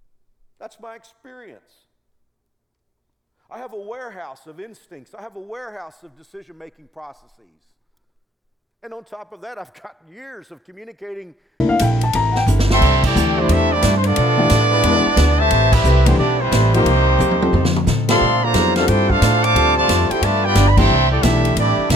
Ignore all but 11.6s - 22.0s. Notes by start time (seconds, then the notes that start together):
Already playing: A3 A#3 D4 E4 A4
11.69 F5, muted upright bass stroke
11.79 A#1 C3 A#3 E4 A4 G5, hi-hat pedal, ride
12.01 A5, ride
12.13 A1 C3 A#3 E4 A4 A#5, ride
12.32 F#5, snare
12.37 G5
12.47 G1 C3 A#3 E4 A4, hi-hat pedal
12.59 snare
12.70 G3 A3 C4 A4 E5 G5 C6, snare
12.81 C2 C3 E3 A3 D4, kick, crash
13.04 A3 E4 G4 A4 D5 G5, kick, crash
13.15 D2 C3 E3 A3 D4 G4, hi-hat pedal
13.37 G3 A3 D4 E4 G4 C5 D5
13.48 E2 C3 E3 G3 A3 D4 E4 G4 A4 E5, ride
13.72 G3 A3 D4 E4 G4 D5
13.82 G2 C3 E3 A3 D4, snare, hi-hat pedal, ride
13.97 C5
14.04 F3 A3 B3 D4 F4 A4 D5, ride
14.15 B2 F3 A3 D4, ride
14.37 E3 A3 D4 G4
14.50 A2 B2 F3 A3 D4, snare, hi-hat pedal, ride
14.71 G#3 D4 E4 B4
14.83 E2 E3 G#3 B3 D4 E4 G#4, ride
15.06 muted upright bass stroke
15.16 D2 E3 B3 D4 G#4, snare, hi-hat pedal, ride
15.40 C3 E3 A3 G4 C5 E5 A5
15.51 A1 A3 C4 G4 B4, ride
15.72 G3 C4 E4 G4 B4 E5, kick, crash
15.84 C2 A3 C4 G4 B4, hi-hat pedal
16.06 E3 G3 A3 B3 C4 D4 E4 G4 C5, ride
16.18 B1 A3 B3 C4 D4 E4 G4 B4 D5
16.41 E3 G3 C4 E4 B4 C5
16.52 A1 A3 C4 G4 B4, snare, hi-hat pedal, ride
16.74 D#3 F3 G3 A#3 C4 D#4 G4 C5, ride
16.85 C2 C3 A#3 D#4 G4, ride
17.19 D#2 C3 A#3 D#4 G4, hi-hat pedal, high tom
17.31 high tom
17.41 G3 C4 F4 A4, high tom
17.53 F2 F3 C4 D#4 A4, mid tom
17.65 snare
17.76 mid tom
17.87 A2 F3 C4 D#4 A4, snare, hi-hat pedal
18.08 A#2 D3 F3 G3 A3 C4 F4 A4 D5 F5 C6, snare, ride
18.20 A#2 A#3 D4 A4 C5
18.43 D3 F3 A#3 F4 C5 D5 A#5
18.54 F2 F#3 A#3 B3 D4 E4 G#4 A4 C5, snare, hi-hat pedal, ride
18.75 D3 G3 A3 A#3 C4 D4 F4 A4 C5 F5, snare, ride
18.87 G2 A#3 D4 E4 G4 A4 C5 G5, ride
19.09 A3 D4 F4 A4 C5 F5, kick
19.20 A2 A#3 D4 A4 C5, snare, hi-hat pedal, ride
19.44 F3 A3 D4 C5 F5 A5 D6, ride
19.54 D2 D3 F3 G3 C4 D4 F4 A4, ride
19.78 C3 F3 A3 F4 C5 D5 A5
19.88 F2 D3 C4 F4 A4, snare, hi-hat pedal, ride
20.10 E4 G4 A4 C5 G5, muted upright bass stroke, ride
20.22 G2 F3 A3 B3 D4 F4 B4 D5 A5, ride
20.44 B3 D4 F4 G4 B4 D5 G5
20.55 G1 G2 F3 B3 D4, snare, hi-hat pedal, ride
20.69 B5
20.77 E3 G3 A3 C4 D4 G4 A4 E5 G5 C6, kick, crash
20.89 C2 C3 E3 A3
20.93 D4
21.11 A3 E4 G4 A4 D5 G5
21.22 B1 C3 E3 G3 A3 D4 E4 G4 A4 E5, snare, hi-hat pedal, ride
21.45 ride
21.56 A1 C3 E3 G3 A3 D4 E4 G4 D5, ride
21.78 muted upright bass stroke
21.89 F1 C3 E3 G3 A3 E4 G4 A4 E5, snare, hi-hat pedal, ride